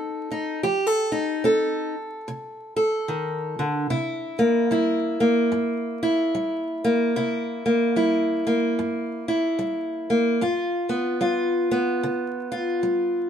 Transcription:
Already playing: C4 D#4 A4
0.31 D#4
0.63 F3 G4
0.87 A4
1.12 D#4
1.44 C4 A4
2.28 C3
2.76 A4
3.08 D#3
3.59 D3
3.90 C3 E4
4.39 A#3
4.71 G3 E4
5.20 A#3
5.52 G2
6.03 E4
6.35 G3
6.84 A#3
7.16 C3 E4
7.66 A#3
7.96 G3 E4
8.47 A#3
8.79 G2
9.28 E4
9.59 G3
10.10 A#3
10.41 G2 F4
10.89 B3
11.21 G3 F4
11.71 B3
12.03 D3
12.52 F4
12.83 G3

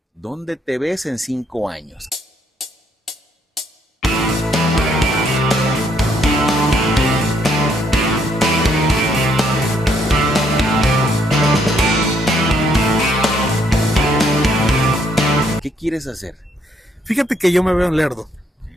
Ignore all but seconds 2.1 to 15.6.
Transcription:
2.12 closed hi-hat
2.61 closed hi-hat
3.08 closed hi-hat
3.57 closed hi-hat
4.04 A1 A2 A3 E4 B4, kick, open hi-hat
4.29 A1 A2, open hi-hat
4.53 E2 E3, snare, open hi-hat
4.77 D#2 D#3, kick, open hi-hat
5.02 A1 A2, kick, open hi-hat
5.25 C2 C3, open hi-hat
5.51 snare, open hi-hat
5.75 A1 A2, open hi-hat
5.99 A1 A2, kick, open hi-hat
6.23 D2 D3, kick, open hi-hat
6.48 snare, open hi-hat
6.72 A1 A2, kick, open hi-hat
6.96 C2 C3, kick, open hi-hat
7.20 A1 A2, open hi-hat
7.45 D2 D3, snare, open hi-hat
7.69 A1 A2, open hi-hat
7.93 A1 A2, kick, open hi-hat
8.17 A1 A2, open hi-hat
8.41 E2 E3, snare, open hi-hat
8.65 D#2 D#3, kick, open hi-hat
8.90 A1 A2, kick, open hi-hat
9.14 C2 C3, open hi-hat
9.39 snare, open hi-hat
9.62 A1 A2, open hi-hat
9.87 A1 A2, kick, open hi-hat
10.10 D2 D3, kick, open hi-hat
10.35 snare, open hi-hat
10.59 A1 A2, kick, open hi-hat
10.83 C2 C3, kick, open hi-hat
11.07 A1 A2, open hi-hat
11.31 D2 D3, snare
11.42 snare
11.54 A1 A2, snare
11.67 snare
11.78 A1 A2, kick, crash
12.03 A1 A2, open hi-hat
12.27 E2 E3, snare, open hi-hat
12.51 D#2 D#3, kick, open hi-hat
12.74 A1 A2, kick, open hi-hat
12.99 C2 C3, open hi-hat
13.24 snare, open hi-hat
13.48 A1 A2, open hi-hat
13.71 A1 A2, kick, open hi-hat
13.96 D2 D3, kick, open hi-hat
14.20 snare, open hi-hat
14.45 A1 A2, kick, open hi-hat
14.68 C2 C3, kick, open hi-hat
14.93 A1 A2, open hi-hat
15.17 D2 D3, snare, open hi-hat
15.41 A1 A2, open hi-hat

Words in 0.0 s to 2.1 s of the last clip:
¿dónde te ves en cinco años?